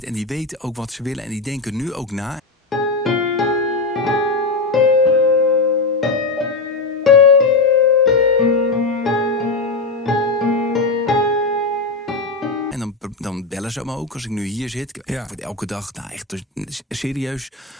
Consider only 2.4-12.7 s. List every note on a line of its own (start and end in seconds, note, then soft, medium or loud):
2.72 3.06 G#4 medium
3.05 3.65 F2 medium
3.05 4.06 F4 medium
3.39 4.05 G#4 medium
3.95 4.71 G4 medium
4.04 4.65 F2 medium
4.04 5.39 G#4 medium
4.74 6.02 C5 medium
5.05 5.65 F2 medium
5.05 6.39 D#4 soft
6.03 6.66 F2 medium
6.03 7.05 D#5 medium
6.40 7.03 D#4 soft
7.06 7.67 A#2 medium
7.06 7.40 C#5 loud
7.40 8.74 C5 medium
8.06 8.66 A#2 medium
8.06 9.05 A#4 medium
8.39 8.71 A#3 soft
8.72 9.39 A#3 soft
9.05 9.66 A#2 medium
9.05 10.07 G#4 medium
9.40 10.40 A#3 soft
10.06 10.67 A#2 medium
10.06 10.75 G#4 medium
10.41 11.08 A#3 soft
10.75 11.08 A#4 medium
11.07 11.68 F2 medium
11.07 12.71 G#4 loud
12.08 12.68 F2 medium
12.08 12.71 G4 medium
12.42 12.71 D#4 soft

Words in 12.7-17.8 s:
En dan, dan bellen ze me ook als ik nu hier zit. Ik word elke dag, nou echt dus, serieus,